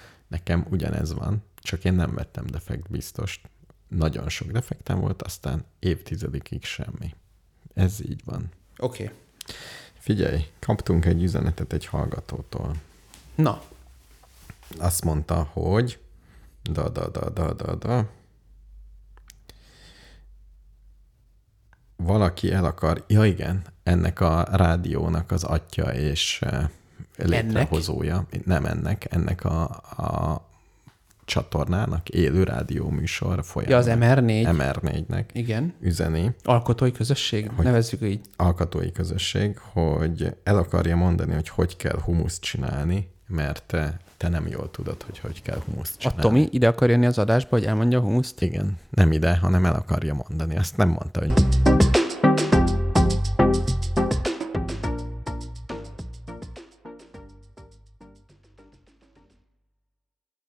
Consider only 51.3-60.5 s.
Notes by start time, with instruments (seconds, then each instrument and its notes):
51.37 fm bass C2, kick, closed hi-hat, maracas
51.52 maracas
51.66 synth stab D#3 G3 C4 G4, maracas
51.80 fm bass C2, kick, cross-stick, maracas
51.95 finger snap, snare, closed hi-hat, maracas
52.10 maracas
52.23 synth stab D#3 G3 C4 G4
52.38 snare, maracas
52.52 fm bass F1, synth stab F3 G#3 C4 G4, kick, closed hi-hat, maracas
52.67 maracas
52.95 fm bass G1, synth stab F3 G#3 C4 G4, kick, maracas
53.10 closed hi-hat, maracas
53.25 maracas
53.39 fm bass F1, synth stab F3 G#3 C4 G4
53.54 maracas
53.68 fm bass F1, closed hi-hat, maracas
53.82 maracas
53.96 synth stab F3 G#3 C4 G4, maracas
54.11 fm bass F1, kick, cross-stick, maracas
54.26 finger snap, snare, closed hi-hat, maracas
54.41 high timbale, maracas
54.55 fm bass G#1, synth stab F3 G#3 C4 G4, kick
54.69 snare, maracas
54.83 fm bass A#1, synth stab F3 A#3 D4 A#4, kick, closed hi-hat, maracas
54.98 maracas
55.26 fm bass A#1, synth stab F3 A#3 D4 A#4, kick, maracas
55.41 closed hi-hat, maracas
55.55 maracas
55.70 fm bass G#1, synth stab F3 A#3 D4 A#4, finger snap, snare
55.85 maracas
55.99 fm bass A#1, kick, closed hi-hat, maracas
56.13 maracas
56.27 synth stab F3 A#3 D4 A#4, maracas
56.42 fm bass A#1, kick, cross-stick, maracas
56.56 finger snap, snare, closed hi-hat, maracas
56.71 maracas
56.85 synth stab F3 A#3 D4 A#4
56.99 snare, maracas
57.14 fm bass G1, synth stab G3 A#3 D4 A#4, kick, closed hi-hat, maracas
57.29 maracas
57.43 maracas
57.57 fm bass G#1, synth stab G3 A#3 D4 A#4, kick, maracas
57.72 closed hi-hat, maracas
57.86 maracas
58.01 fm bass G1, synth stab G3 A#3 D4 A#4, maracas
58.15 maracas
58.29 fm bass G1, snare, closed hi-hat, maracas
58.44 snare, maracas
58.58 synth stab G3 A#3 D4 A#4, snare, maracas
58.73 fm bass F1, snare, maracas
58.87 snare, closed hi-hat, maracas
59.02 snare, high timbale, maracas
59.16 fm bass F1, synth stab G3 A#3 D4 A#4, snare, maracas
59.30 snare, maracas